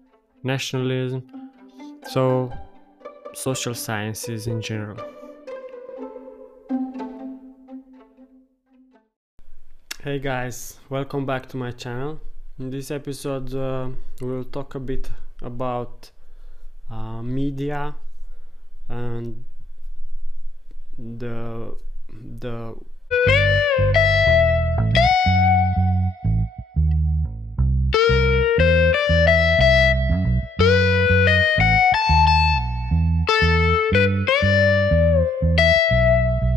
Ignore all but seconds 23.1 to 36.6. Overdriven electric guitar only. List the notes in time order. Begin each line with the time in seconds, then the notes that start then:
Already playing: B4
23.28 D5
23.74 C5
23.96 E5
24.97 F#5
26.23 E5
27.94 A#4
28.60 C5
28.94 D5
29.27 E5
29.61 E5
30.60 B4
31.27 D#5
31.61 F#5
31.94 A5
32.27 A5
33.29 A4
33.95 B4
34.28 D5
35.19 C5
35.58 E5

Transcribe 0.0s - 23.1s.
nationalism, so social sciences in general. Hey guys, welcome back to my channel. In this episode, uh, we'll talk a bit about uh, media and the the